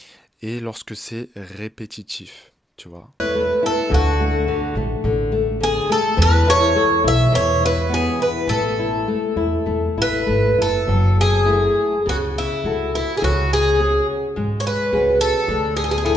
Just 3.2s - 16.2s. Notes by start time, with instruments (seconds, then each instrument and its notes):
Already playing: upright bass E2, nylon-string guitar E4, twelve-string acoustic guitar B4
3.35 nylon-string guitar A3
3.63 nylon-string guitar E4, twelve-string acoustic guitar A4
3.90 upright bass D2, nylon-string guitar D3
3.94 twelve-string acoustic guitar F#4
4.20 nylon-string guitar A3
4.48 nylon-string guitar D3
4.75 upright bass A1, nylon-string guitar A3
5.04 upright bass A1, nylon-string guitar D3
5.32 nylon-string guitar A3
5.61 nylon-string guitar D3, twelve-string acoustic guitar G#4
5.90 nylon-string guitar A3, twelve-string acoustic guitar A4
6.17 upright bass E2, nylon-string guitar E3
6.22 twelve-string acoustic guitar B4
6.47 nylon-string guitar E4, twelve-string acoustic guitar C#5
6.76 nylon-string guitar A4
7.04 upright bass B1, nylon-string guitar E4
7.08 twelve-string acoustic guitar E5
7.32 upright bass E2, nylon-string guitar E3, twelve-string acoustic guitar C#5
7.61 nylon-string guitar E4
7.66 twelve-string acoustic guitar B4
7.89 nylon-string guitar B3
7.94 twelve-string acoustic guitar G#4
8.19 nylon-string guitar E4, twelve-string acoustic guitar B4
8.47 upright bass A1, nylon-string guitar A3, twelve-string acoustic guitar A4
8.79 nylon-string guitar E4
9.08 nylon-string guitar A3
9.36 upright bass E2, nylon-string guitar E4
9.66 upright bass E2, nylon-string guitar A3
9.97 upright bass A1, nylon-string guitar E4
10.02 twelve-string acoustic guitar B4
10.26 upright bass G#1, nylon-string guitar A3
10.58 upright bass F#1, nylon-string guitar E4, twelve-string acoustic guitar A4
10.87 upright bass F#1, nylon-string guitar F#3
11.21 twelve-string acoustic guitar G#4
11.46 nylon-string guitar A3 E4 F#4
12.06 upright bass C#2, nylon-string guitar C#3, twelve-string acoustic guitar F#4
12.38 twelve-string acoustic guitar E4
12.64 upright bass C#2, nylon-string guitar E4 F#4 A4
12.95 twelve-string acoustic guitar E4
13.17 twelve-string acoustic guitar G#4
13.22 upright bass C#2, nylon-string guitar C#3, twelve-string acoustic guitar F#4
13.53 twelve-string acoustic guitar G#4
13.80 nylon-string guitar C#4 F#4 G#4
14.36 upright bass G#1, nylon-string guitar G#3
14.60 twelve-string acoustic guitar C#5
14.67 twelve-string acoustic guitar B4
14.92 upright bass C#2, nylon-string guitar C#4 F#4 G#4
15.21 twelve-string acoustic guitar A4
15.48 upright bass D2, nylon-string guitar D3
15.77 twelve-string acoustic guitar G#4
15.84 twelve-string acoustic guitar G#4
15.91 twelve-string acoustic guitar G#4
15.98 twelve-string acoustic guitar G#4
16.04 nylon-string guitar D4 E4 A4, twelve-string acoustic guitar G#4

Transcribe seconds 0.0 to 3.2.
Et lorsque c'est répétitif, tu vois.